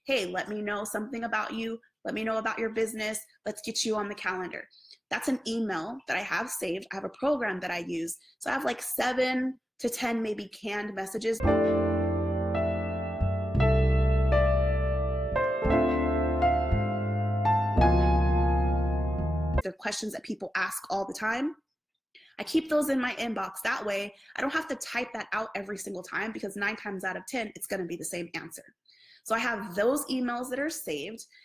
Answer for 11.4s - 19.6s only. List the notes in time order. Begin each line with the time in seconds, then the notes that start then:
11.43 F2 A3 D4 E4 G4
11.47 A4 D5
12.55 E5
13.20 F#2
13.55 C2
13.60 A4 E5
14.32 D5
15.32 C5, muted upright bass stroke
15.62 D2 C4 A4
15.69 D4 F4 C5 E5
16.42 F5
16.71 G#2
17.45 A5
17.76 C#2 B2 F3 A#3 D#5
17.81 F4 G#5
19.18 D#2
19.54 C#2
19.58 C5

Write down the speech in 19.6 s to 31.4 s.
They're questions that people ask all the time. I keep those in my inbox. That way, I don't have to type that out every single time because nine times out of 10, it's going to be the same answer. So I have those emails that are saved.